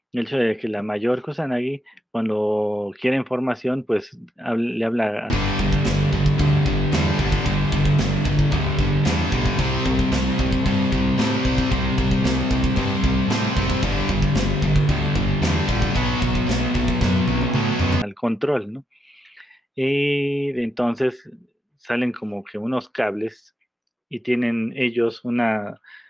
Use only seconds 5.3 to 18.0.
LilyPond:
<<
  \new Staff \with { instrumentName = "Overdriven electric guitar" } { \clef bass \time 4/4 \key g \major \tempo 4 = 113 <g, d g>2 <g, d g>2 | <g, d g>2 <g, d g>2 | <c g c'>2 <c g c'>2 | <c g c'>2 <c g c'>2 |
<g, d g>2 <g, d g>2 | <b, fis b>2 <b, fis b>2 | }
  \new Staff \with { instrumentName = "Distorted electric guitar" } { \clef bass \time 4/4 \key g \major <g, d g>8 <g, d>8 <g, d>8 <g, d>8 <g, d>8 <g, d>8 <g, d g>8 <g, d g>8 | <g, d>8 <g, d>8 <g, d>8 <g, d>8 <g, d>8 <g, d>8 <g, d g>8 <g, d g>8 | <c g c'>8 <c g>8 <c g>8 <c g>8 <c g>8 <c g>8 <c g c'>8 <c g c'>8 | <c g>8 <c g>8 <c g>8 <c g>8 <c g>8 <c g>8 <c g c'>8 <c g c'>8 |
<g, d g>8 <g, d>8 <g, d>8 <g, d>8 <g, d>8 <g, d>8 <g, d g>8 <g, d g>8 | <b, fis b>8 <b, fis>8 <b, fis>8 <b, fis>8 <b, fis>8 <b, fis>8 <b, fis b>8 <b, fis b>8 | }
  \new Staff \with { instrumentName = "Picked electric bass" } { \clef bass \time 4/4 \key g \major g,,8 g,,8 g,,8 g,,8 d,8 g,,8 e,8 g,,8 | g,,8 g,,8 g,,8 g,,8 d,8 g,,8 e,8 b,,8 | c,8 c,8 c,8 c,8 g,8 c,8 a,8 c,8 | c,8 c,8 c,8 c,8 g,8 c,8 a,8 fis,,8 |
g,,8 g,,8 g,,8 g,,8 d,8 g,,8 e,8 ais,,8 | b,,8 b,,8 b,,8 b,,8 fis,8 b,,8 a,8 fis,8 | }
  \new DrumStaff \with { instrumentName = "Drums" } \drummode { \time 4/4 <cymc bd>8 bd16 bd16 <cymc sn>8 bd16 bd16 <cymc bd>8 bd8 <cymc sn>8 bd16 bd16 | <cymc bd>8 bd16 bd16 <cymc sn>8 bd16 bd16 <cymc bd>8 bd8 <cymc sn>8 bd16 bd16 | <cymc bd>8 bd16 bd16 <cymc sn>8 bd16 bd16 <cymc bd>8 bd8 <cymc sn>8 bd16 bd16 | <cymc bd>8 bd16 bd16 <cymc sn>8 bd16 bd16 <cymc bd>8 bd8 <cymc sn>8 bd16 bd16 |
<cymc bd>8 bd16 bd16 <cymc sn>8 bd16 bd16 <cymc bd>8 bd8 <cymc sn>8 bd16 bd16 | <cymc bd>8 bd16 bd16 <cymc sn>8 bd16 bd16 <bd sn>8 tommh16 tommh16 toml8 tomfh16 tomfh16 | }
>>